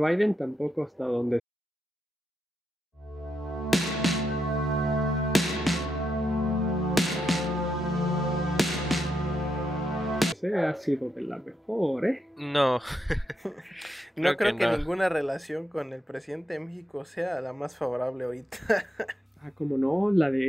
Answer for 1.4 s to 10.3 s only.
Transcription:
2.92 10.32 D2 medium
2.92 10.32 D3 medium
2.92 6.15 A3 medium
3.73 snare loud
4.04 snare soft
5.35 snare loud
5.67 snare soft
6.16 9.40 F3 medium
6.97 snare loud
7.29 snare soft
8.60 snare loud
8.91 snare soft
9.41 10.32 A3 medium
10.22 snare loud

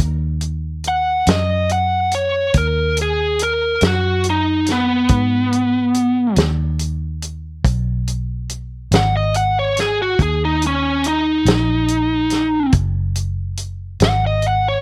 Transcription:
0.00 1.23 D#2 medium
0.41 closed hi-hat soft
0.84 closed hi-hat soft
0.88 1.28 F#5 medium
1.27 2.51 F#2 medium
1.27 1.70 D#5 medium
1.27 snare loud
1.27 closed hi-hat medium
1.69 2.12 F#5 medium
1.69 closed hi-hat soft
2.12 2.55 C#5 medium
2.12 closed hi-hat medium
2.54 3.78 D#2 medium
2.54 2.97 A#4 medium
2.54 kick medium
2.54 closed hi-hat medium
2.97 closed hi-hat medium
3.02 3.41 G#4 medium
3.39 closed hi-hat medium
3.43 3.83 A#4 medium
3.81 5.06 F#2 medium
3.81 snare medium
3.81 closed hi-hat medium
3.87 4.26 F#4 medium
4.24 closed hi-hat medium
4.30 4.69 D#4 medium
4.66 snare soft
4.66 closed hi-hat medium
4.72 6.35 B3 medium
5.09 6.33 G#2 medium
5.09 kick loud
5.09 closed hi-hat medium
5.53 closed hi-hat medium
5.94 closed hi-hat soft
6.36 7.60 D#2 medium
6.36 snare medium
6.36 closed hi-hat medium
6.79 closed hi-hat soft
7.22 closed hi-hat soft
7.64 8.88 B1 medium
7.64 kick loud
7.64 closed hi-hat medium
8.08 closed hi-hat medium
8.50 closed hi-hat medium
8.91 10.15 G#1 medium
8.91 snare medium
8.91 closed hi-hat medium
8.96 9.14 F#5 medium
9.17 9.35 D#5 medium
9.34 9.56 F#5 medium
9.34 closed hi-hat medium
9.59 9.78 C#5 medium
9.77 9.99 G#4 medium
9.77 snare soft
9.77 closed hi-hat medium
10.02 10.21 F#4 medium
10.19 11.42 D#2 medium
10.19 10.41 G#4 medium
10.19 kick loud
10.19 closed hi-hat medium
10.45 10.63 D#4 medium
10.62 closed hi-hat medium
10.67 11.05 C#4 medium
11.04 12.71 D#4 medium
11.04 closed hi-hat medium
11.45 12.69 A#1 medium
11.45 snare medium
11.45 closed hi-hat medium
11.88 closed hi-hat medium
12.30 snare soft
12.30 closed hi-hat medium
12.72 13.96 F#1 medium
12.72 kick medium
12.72 closed hi-hat medium
13.16 closed hi-hat medium
13.57 closed hi-hat medium
14.00 14.82 G#1 medium
14.00 snare medium
14.00 closed hi-hat medium
14.05 14.23 F#5 medium
14.27 14.45 D#5 medium
14.42 closed hi-hat soft
14.48 14.66 F#5 medium
14.68 14.82 C#5 medium

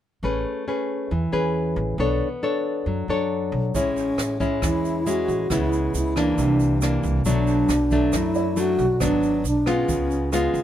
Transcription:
0.23 0.43 A1 medium
0.23 1.09 A3 soft
0.23 0.64 C#4 soft
0.23 0.64 G#4 soft
0.23 0.64 B4 medium
0.68 1.11 C#4 soft
0.68 1.11 G#4 soft
0.68 1.12 B4 medium
1.11 1.32 E2 medium
1.11 1.97 E3 soft
1.32 1.74 E2 medium
1.32 1.95 C#4 medium
1.32 1.95 G#4 medium
1.32 1.96 B4 medium
1.76 1.97 A1 medium
1.98 2.19 B1 medium
1.98 2.85 B3 medium
1.98 2.28 D4 medium
1.98 2.28 A4 medium
1.98 2.28 C#5 medium
2.43 3.05 D4 soft
2.43 3.06 A4 soft
2.43 3.06 C#5 soft
2.86 3.07 F#2 medium
2.86 3.73 F#3 soft
3.08 3.49 F#2 medium
3.08 3.71 D4 soft
3.08 3.72 A4 soft
3.08 3.72 C#5 medium
3.52 3.73 B1 medium
3.74 4.15 A1 medium
3.74 4.61 A2 soft
3.74 4.37 G#3 soft
3.74 4.38 C#4 soft
3.74 4.60 C#4 medium
3.74 4.38 E4 medium
3.74 5.02 C#5 soft
3.74 kick soft
3.74 closed hi-hat soft
3.74 shaker medium
3.96 closed hi-hat soft
3.96 shaker soft
4.18 4.59 A1 medium
4.18 cross-stick medium
4.18 closed hi-hat soft
4.18 shaker medium
4.40 5.03 G#3 medium
4.40 5.03 C#4 medium
4.40 5.03 E4 medium
4.40 kick soft
4.40 closed hi-hat soft
4.40 shaker soft
4.62 5.24 E2 medium
4.62 5.48 E3 soft
4.62 5.11 E4 medium
4.62 kick medium
4.62 cross-stick medium
4.62 closed hi-hat soft
4.62 shaker medium
4.85 closed hi-hat soft
4.85 shaker soft
5.06 5.47 G#3 soft
5.06 5.47 C#4 soft
5.06 5.47 E4 medium
5.06 5.54 F#4 medium
5.06 closed hi-hat soft
5.06 shaker medium
5.28 5.49 A1 medium
5.28 closed hi-hat soft
5.28 shaker soft
5.50 5.91 C#2 medium
5.50 6.36 C#3 medium
5.50 6.13 G#3 medium
5.50 6.13 B3 soft
5.50 6.13 E4 medium
5.50 5.95 E4 medium
5.50 kick soft
5.50 cross-stick medium
5.50 closed hi-hat soft
5.50 shaker medium
5.73 closed hi-hat soft
5.73 shaker soft
5.94 6.35 C#2 medium
5.94 6.20 E4 medium
5.94 closed hi-hat soft
5.94 shaker medium
6.16 6.79 E3 medium
6.16 6.79 A#3 medium
6.16 6.79 D4 medium
6.16 7.05 D4 medium
6.16 cross-stick medium
6.16 closed hi-hat soft
6.16 shaker soft
6.38 7.00 C2 medium
6.38 7.24 C3 soft
6.38 kick medium
6.38 closed hi-hat soft
6.38 shaker medium
6.60 closed hi-hat soft
6.60 shaker soft
6.81 7.22 E3 soft
6.81 7.23 A#3 medium
6.81 7.23 D4 medium
6.81 cross-stick soft
6.81 closed hi-hat soft
6.81 shaker medium
7.03 7.24 C2 medium
7.03 closed hi-hat soft
7.03 shaker soft
7.25 7.66 B1 medium
7.25 8.11 B2 medium
7.25 7.69 F#3 medium
7.25 7.69 A3 soft
7.25 7.70 D4 medium
7.25 8.18 D4 medium
7.25 kick medium
7.25 closed hi-hat soft
7.25 shaker medium
7.47 closed hi-hat soft
7.47 shaker soft
7.69 8.10 B1 medium
7.69 cross-stick medium
7.69 closed hi-hat soft
7.69 shaker medium
7.91 8.54 F#3 medium
7.91 8.54 A3 medium
7.91 8.54 D4 medium
7.91 kick soft
7.91 closed hi-hat soft
7.91 shaker soft
8.13 8.75 F#2 medium
8.13 8.99 F#2 medium
8.13 8.62 E4 medium
8.13 kick medium
8.13 cross-stick medium
8.13 closed hi-hat soft
8.13 shaker medium
8.35 9.19 D5 soft
8.35 closed hi-hat soft
8.35 shaker soft
8.56 8.85 F#3 medium
8.56 8.85 A3 medium
8.56 8.86 D4 medium
8.56 9.02 F#4 medium
8.56 closed hi-hat soft
8.56 shaker medium
8.78 8.99 B1 medium
8.78 closed hi-hat soft
8.78 shaker soft
9.00 9.42 G#1 medium
9.00 9.86 G#2 soft
9.00 9.44 F#3 medium
9.00 9.45 B3 medium
9.00 9.45 D4 medium
9.00 9.44 D4 medium
9.00 kick soft
9.00 cross-stick soft
9.00 closed hi-hat soft
9.00 shaker medium
9.23 closed hi-hat soft
9.23 shaker soft
9.44 9.85 B1 medium
9.44 9.71 D4 medium
9.44 closed hi-hat soft
9.44 shaker medium
9.66 10.29 G#3 medium
9.66 10.29 B3 medium
9.66 10.56 C#4 medium
9.66 10.29 F4 medium
9.66 cross-stick soft
9.66 closed hi-hat soft
9.66 shaker soft
9.88 10.50 C#2 medium
9.88 10.63 C#3 soft
9.88 kick medium
9.88 closed hi-hat soft
9.88 shaker medium
10.10 closed hi-hat soft
10.10 shaker soft
10.32 10.63 G#3 medium
10.32 10.63 B3 soft
10.32 10.63 F4 medium
10.32 cross-stick soft
10.32 closed hi-hat soft
10.32 shaker medium
10.54 10.63 C#2 medium
10.54 closed hi-hat soft
10.54 shaker soft

